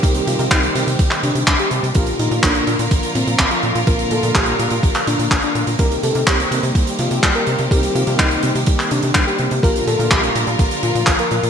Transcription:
<<
  \new Staff \with { instrumentName = "Soft synth lead" } { \time 4/4 \key c \minor \tempo 4 = 125 g'8 f'8 ees'8 r4 d'8 r16 g'8 r16 | f'8 ees'8 d'8 r4 c'8 r16 f'8 r16 | bes'8 a'8 g'8 r4 d'8 r16 d'8 r16 | bes'8 a'8 g'8 r4 f'8 r16 bes'8 r16 |
g'8 f'8 ees'8 r4 d'8 r16 g'8 r16 | bes'8 a'8 g'8 r4 f'8 r16 bes'8 r16 | }
  \new Staff \with { instrumentName = "Tine electric piano" } { \time 4/4 \key c \minor <c c' ees' g' bes'>8. <c c' ees' g' bes'>8. <c c' ees' g' bes'>16 r2 r16 | <bes, bes d' f' bes'>8. <bes, bes d' f' bes'>8. <bes, bes d' f' bes'>16 r2 r16 | <bes, bes d' f' bes'>8. <bes, bes d' f' bes'>8. <bes, bes d' f' bes'>16 r2 r16 | <c c' ees' g' bes'>8. <c c' ees' g' bes'>8. <c c' ees' g' bes'>16 r2 r16 |
<c c' ees' g' bes'>8. <c c' ees' g' bes'>8. <c c' ees' g' bes'>16 r2 r16 | <bes, bes d' f' bes'>8. <bes, bes d' f' bes'>8. <bes, bes d' f' bes'>16 r2 r16 | }
  \new Staff \with { instrumentName = "String section" } { \time 4/4 \key c \minor << { <ees g c' g'>1 | <d f f' bes'>1~ | <d f f' bes'>1 | <ees g c' g'>1~ |
<ees g c' g'>1 | <d f f' bes'>1 | } \\ { bes1 | bes1~ | bes1~ | bes1~ |
bes1~ | bes1 | } >> }
  \new Staff \with { instrumentName = "Analog synth bass" } { \clef bass \time 4/4 \key c \minor c,16 r16 c16 c16 c,16 r16 c16 c16 c,16 r16 c16 c16 c,16 r16 c16 c16 | bes,,16 r16 bes,16 bes,16 bes,,16 r16 bes,16 bes,16 bes,,16 r16 bes,16 bes,16 bes,,16 r16 bes,16 bes,16 | bes,,16 r16 bes,16 bes,16 bes,,16 r16 bes,16 bes,16 bes,,16 r16 bes,16 bes,16 bes,,16 r16 bes,16 bes,16 | c,16 r16 c16 c16 c,16 r16 c16 c16 c,16 r16 c16 c16 c,16 r16 c16 c16 |
c,16 r16 c16 c16 c,16 r16 c16 c16 c,16 r16 c16 c16 c,16 r16 c16 c16 | bes,,16 r16 bes,16 bes,16 bes,,16 r16 bes,16 bes,16 bes,,16 r16 bes,16 bes,16 bes,,16 r16 bes,16 bes,16 | }
  \new DrumStaff \with { instrumentName = "Drums" } \drummode { \time 4/4 <hh bd>16 hh16 hh16 hh16 <hc hh bd>16 hh16 hh16 hh16 <hh bd>16 <hc hh>16 hh16 hh16 <hc hh bd>16 hh16 hh16 hh16 | <hh bd>16 hh16 hh16 hh16 <hc hh bd>16 hh16 hh16 hh16 <hh bd>16 hh16 hh16 hh16 <hc hh bd>16 hh16 hh16 hh16 | <hh bd>16 hh16 hh16 hh16 <hc hh bd>16 hh16 hh16 hh16 <hh bd>16 <hc hh>16 hh16 hh16 <hc hh bd>16 hh16 hh16 hh16 | <hh bd>16 hh16 hh16 hh16 <hc hh bd>16 hh16 hh16 hh16 <hh bd>16 hh16 hh16 hh16 <hc hh bd>16 hh16 hh16 hh16 |
<hh bd>16 hh16 hh16 hh16 <hc hh bd>16 hh16 hh16 hh16 <hh bd>16 <hc hh>16 hh16 hh16 <hc hh bd>16 hh16 hh16 hh16 | <hh bd>16 hh16 hh16 hh16 <hc hh bd>16 hh16 hh16 hh16 <hh bd>16 hh16 hh16 hh16 <hc hh bd>16 hh16 hh16 hh16 | }
>>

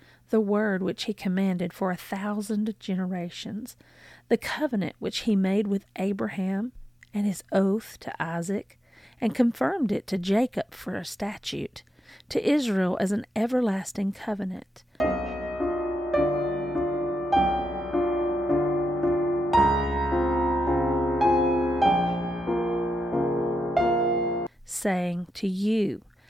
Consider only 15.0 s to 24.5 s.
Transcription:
\new Staff \with { instrumentName = "Grand piano" } { \time 4/4 \key g \phrygian \tempo 4 = 53 << { ees''4 d''4 g''4. r8 | \key bes \dorian bes''4. aes''8 g''4. f''8 | } \\ { b,,8 <d' f'>8 <d d' f'>8 <d' f'>8 b,,8 <d' f'>8 <d d' f'>8 <d' f'>8 | des,8 <c' f'>8 <des c' f'>8 <c' f'>8 bes,,8 <bes f'>8 <des bes f'>8 <bes f'>8 | } >> }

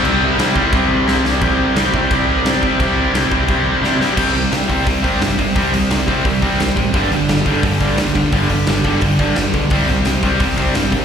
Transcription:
<<
  \new Staff \with { instrumentName = "Distorted electric guitar" } { \clef bass \time 4/4 \key c \major \tempo 4 = 174 <c g c' e'>4 <c g c' e'>8 <c g c' e'>8 <c g c' e'>4 <c g c' e'>8 <c g c' e'>8 | <c g c' e' g'>4 <c g c' e' g'>8 <c g c' e' g'>8 <c g c' e' g'>4 <c g c' e' g'>8 <c g c' e' g'>8 | <c g c' e' g'>4 <c g c' e' g'>8 <c g c' e' g'>8 <c g c' e' g'>4 <c g c' e' g'>8 <c g c' e' g'>8 | <c g c'>8 <c g>8 <c g>8 <c g c'>8 <c g>8 <c g c'>8 <c g>8 <c g>8 |
<c g c'>8 <c g>8 <c g>8 <c g c'>8 <c g>8 <c g c'>8 <c g>8 <c g>8 | <g, d g>8 <g, d>8 <g, d>8 <g, d g>8 <g, d>8 <g, d g>8 <g, d>8 <g, d>8 | <g, d g>8 <g, d>8 <g, d>8 <g, d g>8 <g, d>8 <g, d g>8 <g, d>8 <g, d>8 | <c g c'>8 <c g>8 <c g>8 <c g c'>8 <c g>8 <c g c'>8 <c g>8 <c g>8 | }
  \new Staff \with { instrumentName = "Distorted electric guitar" } { \clef bass \time 4/4 \key c \major <c g c'>4 <c g c'>8 <c g c'>8 <c g c'>4 <c g c'>8 <c g c'>8 | <c g c'>4 <c g c'>8 <c g c'>8 <c g c'>4 <c g c'>8 <c g c'>8 | <c g c'>4 <c g c'>8 <c g c'>8 <c g c'>4 <c g c'>8 <c g c'>8 | <c g c'>8 <c g>8 <c g>8 <c g c'>8 <c g>8 <c g c'>8 <c g>8 <c g>8 |
<c g c'>8 <c g>8 <c g>8 <c g c'>8 <c g>8 <c g c'>8 <c g>8 <c g>8 | <g, d g>8 <g, d>8 <g, d>8 <g, d g>8 <g, d>8 <g, d g>8 <g, d>8 <g, d>8 | <g, d g>8 <g, d>8 <g, d>8 <g, d g>8 <g, d>8 <g, d g>8 <g, d>8 <g, d>8 | <c g c'>8 <c g>8 <c g>8 <c g c'>8 <c g>8 <c g c'>8 <c g>8 <c g>8 | }
  \new Staff \with { instrumentName = "Overdriven electric guitar" } { \clef bass \time 4/4 \key c \major <c g c'>2.~ <c g c'>8 r8 | r1 | r1 | <c g c'>8 <c g c'>8 <c g c'>8 <c g c'>8 <c g c'>8 <c g c'>8 <c g c'>8 <c g c'>8 |
<c g c'>8 <c g c'>8 <c g c'>8 <c g c'>8 <c g c'>8 <c g c'>8 <c g c'>8 <c g c'>8 | <g, d g>8 <g, d g>8 <g, d g>8 <g, d g>8 <g, d g>8 <g, d g>8 <g, d g>8 <g, d g>8 | <g, d g>8 <g, d g>8 <g, d g>8 <g, d g>8 <g, d g>8 <g, d g>8 <g, d g>8 <g, d g>8 | <c g c'>8 <c g c'>8 <c g c'>8 <c g c'>8 <c g c'>8 <c g c'>8 <c g c'>8 <c g c'>8 | }
  \new Staff \with { instrumentName = "Picked electric bass" } { \clef bass \time 4/4 \key c \major c,8 c,8 c,8 c,8 c,8 c,8 c,4 | c,4 c,8 c,8 c,4 c4 | c,4 c,8 c,8 c,4 c4 | c,8 c,8 c,8 c,8 c,4 g,4 |
c,4 c,8 c,8 c,8 c,8 c,8 a,,8 | g,,8 g,,8 g,,8 g,,8 g,,4 d,4 | g,,4 g,,8 g,,8 g,,8 g,,8 g,,8 b,,8 | c,8 c,8 c,8 c,8 c,4 g,4 | }
  \new DrumStaff \with { instrumentName = "Drums" } \drummode { \time 4/4 cymc4 <cymc sn>8 bd8 <cymc bd>4 sn8 sn8 | <cymc bd>4 <cymc sn>8 bd8 <cymc bd>4 <cymc sn>8 bd8 | <cymc bd>4 <cymc sn>8 bd8 <cymc bd>4 sn8 sn8 | <cymc bd>8 hho8 <hho sn>8 <hho bd>8 <hho bd>8 <hho bd>8 <hho sn>8 <hho bd>8 |
<hho bd>8 hho8 <hho sn>8 <hho bd>8 <hho bd>8 <hho bd>8 <hho sn>8 <hho bd>8 | <hho bd>8 hho8 <hho sn>8 <hho bd>8 <hho bd>8 <hho bd>8 <hho sn>8 <hho bd>8 | <hho bd>8 hho8 <hho sn>8 <hho bd>8 <hho bd>8 <hho bd>8 <hho sn>8 <hho bd>8 | <hho bd>8 hho8 <hho sn>8 <hho bd>8 <hho bd>8 <hho bd>8 <hho sn>8 <hho bd>8 | }
>>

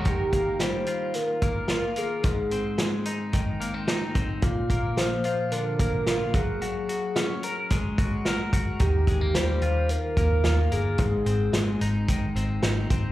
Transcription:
<<
  \new Staff \with { instrumentName = "Soft synth lead" } { \time 4/4 \key aes \lydian \tempo 4 = 110 g'4 c''4 bes'4. aes'8~ | aes'2~ aes'8 r4. | f'4 c''4 bes'4. aes'8~ | aes'2~ aes'8 r4. |
g'4 c''4 bes'4. aes'8~ | aes'2~ aes'8 r4. | }
  \new Staff \with { instrumentName = "Clean electric guitar" } { \time 4/4 \key aes \lydian ees8 bes8 g8 f'4 bes8 f'8 bes8 | aes,8 c'8 aes8 ees'8 ees8 bes16 c'16 ees'8 c'8 | bes,8 bes8 f8 f'8 d8 bes8 f'8 ges8 | ges8 ges'8 des'8 bes'8 aes8 ges'8 bes'8 ges'8 |
ees8 aes16 bes16 g8 f'4 bes8 f'8 bes8 | aes,8 c'8 aes8 ees'8 ees8 c'8 ees'8 c'8 | }
  \new Staff \with { instrumentName = "Picked electric bass" } { \clef bass \time 4/4 \key aes \lydian r1 | r1 | r1 | r1 |
ees,8 ees,8 ees,8 ees,8. r16 ees,8 ees,8 g,,8 | aes,,8 aes,,8 aes,,8 aes,,8. r16 aes,,8 aes,,8 aes,,8 | }
  \new DrumStaff \with { instrumentName = "Drums" } \drummode { \time 4/4 <hh bd>8 <hh bd>8 <hh sn>8 hh8 <hh sn>8 <hh bd>8 <hh sn>8 hh8 | <hh bd>8 hh8 <hh sn>8 hh8 <hh bd>8 hh8 <hh sn>8 <hh bd>8 | <hh bd>8 <hh bd>8 <hh sn>8 hh8 hh8 <hh bd>8 <hh sn>8 <hh bd>8 | hh8 hh8 <hh sn>8 hh8 <hh bd sn>8 <hh bd>8 <hh sn>8 <hh bd>8 |
<hh bd>8 <hh bd>8 <hh sn>8 hh8 hh8 <hh bd>8 <hh sn>8 hh8 | <hh bd>8 hh8 <hh sn>8 hh8 <hh bd>8 hh8 <hh sn>8 <hh bd>8 | }
>>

